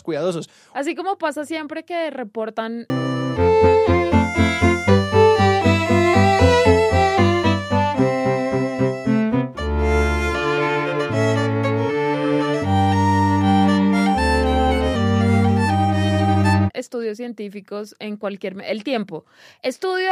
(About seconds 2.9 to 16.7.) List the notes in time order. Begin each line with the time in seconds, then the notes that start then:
Already playing: C3 E3 D5
3.37 F2 F3 A4 C5
3.62 F2 F3
3.87 F2 F3 F4
4.12 F2 A3 D4 F5
4.36 F2 A3 E4
4.61 F2 A3 F4
4.87 G2 G3 B4 D5
5.12 G2 G3 A4
5.38 G2 G3 G4
5.62 G2 B3 E4 E5
5.88 G2 B3 F4
6.13 G2 B3 G4
6.39 F2 C4 B4
6.65 F2 C4 A4
6.92 F2 C4 G4
7.18 G2 B3 F4 D5
7.44 G2 B3 E4
7.71 G2 B3 D4
7.97 C3 G3 C4 E5
8.25 C3 G3
8.52 C3 G3
8.79 C3 G3
9.05 C3 A3
9.32 C3 B3
9.57 D2 F4 A4 D5
9.83 F5
10.35 D3 A4 D5
10.60 A4
10.86 C5
11.00 D5
11.13 A2 C#4 A4 E5
11.37 D5
11.64 C#5
11.78 A#4
11.89 D3 D4 A4
12.14 C5
12.41 D5
12.54 E5
12.65 G2 D4 A#4 G5
12.92 A#5
13.42 G3 A#4 G5
13.68 D5
13.93 F5
14.06 G5
14.18 D2 C4 A4 A5
14.45 G5
14.71 F#5
14.83 D#5
14.94 G2 A#3 G4 D5
15.21 F5
15.45 G5
15.59 A5
15.69 G2 D#4 G4 G5
15.94 D#5
16.19 G5
16.45 A5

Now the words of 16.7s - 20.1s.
estudios científicos en cualquier... El tiempo. Estudio